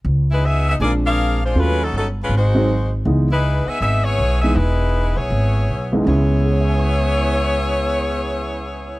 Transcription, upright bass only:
X:1
M:4/4
L:1/8
Q:"Swing" 1/4=160
K:C#m
V:1 name="Upright bass" clef=bass
C,,4 ^A,,,4 | D,,2 =G,,,2 ^G,,,4 | C,,3 z G,,,2 B,,,2 | E,,,3 B,,, G,,,2 B,,,2 |
C,,8- | C,,8 |]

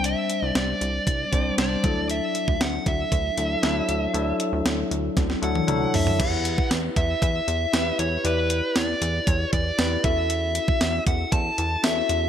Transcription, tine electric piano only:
X:1
M:4/4
L:1/8
Q:1/4=117
K:Dmix
V:1 name="Tine electric piano"
[G,CDc]2 z3 [G,CDc] [G,CDc] [F,DEA]- | [F,DEA]2 z3 [F,DEA] [F,DEA] z | [F,DEA]3 z2 [F,DEA] [F,DEA] z | [K:Edor] [EGB]3 z3 [EGB] z |
[EGd]3 z3 [EGB] [CEFAe]- | [CEFAe]2 z4 [CEFAe] z |]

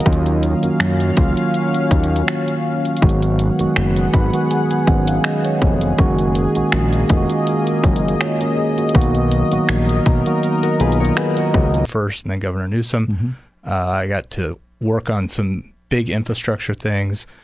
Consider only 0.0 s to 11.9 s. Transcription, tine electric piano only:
X:1
M:4/4
L:1/16
Q:"Swing 16ths" 1/4=81
K:F#
V:1 name="Tine electric piano"
z16 | z6 b2 g g f e d c3 | z12 [Ec] [CA] G [A,F]- | [A,F] z8 z3 [Af] [Fd] [DB] [CA] |]
V:2 name="Tine electric piano"
[D,F,A,CE]2 z [D,F,A,CF]2 z [D,F,A,CE]6 z4 | [D,F,G,B,F]2 z [D,F,G,B,F]3 z [D,F,G,B,F]2 z [D,F,G,B,C]4- [D,F,G,B,C] z | [D,G,A,CF]2 z [D,G,A,CF]2 z [D,G,A,CEF]6 z4 | [D,F,A,B,F]2 z [D,F,A,B,F]3 z [D,F,A,B,F]2 z [D,F,A,B,E]4- [D,F,A,B,E] z |]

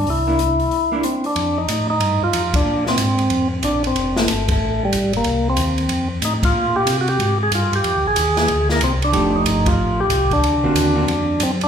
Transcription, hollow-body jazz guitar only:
X:1
M:4/4
L:1/8
Q:"Swing" 1/4=185
K:Fmix
V:1 name="Hollow-body jazz guitar"
z [B,D=E] z3 [B,DE] z2 | z8 | z8 | z8 |
z8 | z8 | z8 | [F,A,EG]4- [F,A,EG] z3 |
z [D,^A,C^F]2 [D,A,CF] z4 |]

